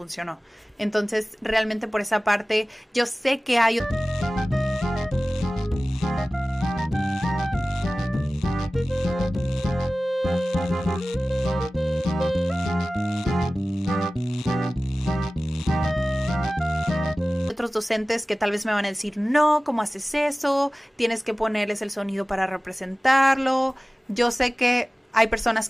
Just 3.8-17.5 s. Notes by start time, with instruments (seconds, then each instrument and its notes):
Already playing: clarinet D5
3.90 fingered electric bass F1, clarinet D#5, low conga, long guiro
4.07 clarinet D#5
4.20 accordion C4 F4 G#4, clarinet F5, high conga, short guiro
4.36 fingered electric bass G#1, clarinet G5, high conga, short guiro
4.50 fingered electric bass C2, clarinet D#5, low conga, long guiro
4.81 fingered electric bass F1, accordion C4 F4 G#4, clarinet F5, high conga, short guiro
4.96 clarinet D#5, short guiro
5.11 fingered electric bass F1, clarinet C5, low conga, long guiro
5.41 accordion C4 F4 G#4, clarinet G#4, high conga, short guiro
5.56 fingered electric bass G#1, short guiro
5.71 fingered electric bass C2, low conga, long guiro
6.01 fingered electric bass D2, accordion C4 F4 G#4, high conga, short guiro
6.16 fingered electric bass C2, clarinet D#5, short guiro
6.31 fingered electric bass C2, clarinet F5, long guiro
6.47 clarinet F5
6.61 accordion C4 D#4 G4, clarinet G5, high conga, short guiro
6.76 fingered electric bass D#2, clarinet A#5, short guiro
6.91 fingered electric bass G2, clarinet G5, low conga, long guiro
7.22 fingered electric bass C2, accordion C4 D#4 G4, clarinet A#5, high conga, short guiro
7.38 clarinet G5, short guiro
7.52 fingered electric bass G1, clarinet F5, low conga, long guiro
7.82 accordion B3 D4 G4, clarinet D5, high conga, short guiro
7.98 fingered electric bass B1, high conga, short guiro
8.13 fingered electric bass D2, low conga, long guiro
8.43 fingered electric bass G1, accordion B3 D4 G4, high conga, low conga, short guiro
8.59 short guiro
8.73 fingered electric bass F1, clarinet A#4, low conga, long guiro
8.89 clarinet C5
9.04 accordion C4 F4 G#4, high conga, short guiro
9.19 fingered electric bass G#1, clarinet C5, high conga, short guiro
9.33 fingered electric bass C2, clarinet C5, low conga, long guiro
9.63 fingered electric bass F1, accordion C4 F4 G#4, high conga, low conga, short guiro
9.80 short guiro
10.24 fingered electric bass F2, accordion C4 F4 G#4, high conga, long guiro
10.54 fingered electric bass F2, accordion C4 F4 G#4, high conga, long guiro
10.69 fingered electric bass F2, accordion C4 F4 G#4, high conga, long guiro
10.84 fingered electric bass F2, accordion C4 F4 G#4, clarinet G4, high conga, long guiro
11.00 clarinet A#4
11.14 fingered electric bass C2, clarinet C5, high conga, long guiro
11.30 clarinet C5
11.44 accordion C4 D#4 G4, high conga, short guiro
11.60 clarinet A#4, short guiro
11.74 fingered electric bass D#2, clarinet C5, high conga, long guiro
12.04 fingered electric bass D#2, accordion C4 D#4 G4, high conga, short guiro
12.20 clarinet C5, short guiro
12.35 fingered electric bass F2, high conga, long guiro
12.51 clarinet F5
12.65 accordion C4 F4 G#4, high conga, short guiro
12.80 short guiro
12.95 fingered electric bass G#2, high conga, long guiro
13.25 fingered electric bass F2, accordion C4 F4 G#4, high conga, low conga, short guiro
13.41 low conga, short guiro
13.55 fingered electric bass G2, high conga, long guiro
13.86 accordion B3 D4 G4, high conga, short guiro
14.01 short guiro
14.15 fingered electric bass B2, high conga, long guiro
14.45 fingered electric bass B2, accordion B3 D4 G4, high conga, short guiro
14.62 short guiro
14.76 fingered electric bass C2, high conga, long guiro
15.06 accordion C4 D#4 G4, high conga, short guiro
15.22 short guiro
15.36 fingered electric bass D#2, high conga, long guiro
15.66 fingered electric bass D#2, accordion C4 D#4 G4, high conga, low conga, short guiro
15.82 clarinet D#5, low conga, short guiro
15.96 fingered electric bass C2, high conga, long guiro
16.27 accordion C4 D#4 G4, clarinet F5, high conga, short guiro
16.43 clarinet G5, short guiro
16.57 fingered electric bass D#2, clarinet F5, high conga, long guiro
16.87 fingered electric bass D#2, accordion C4 D#4 G4, clarinet D#5, high conga, short guiro
17.04 clarinet D#5, short guiro
17.17 fingered electric bass F2, clarinet C5, high conga, long guiro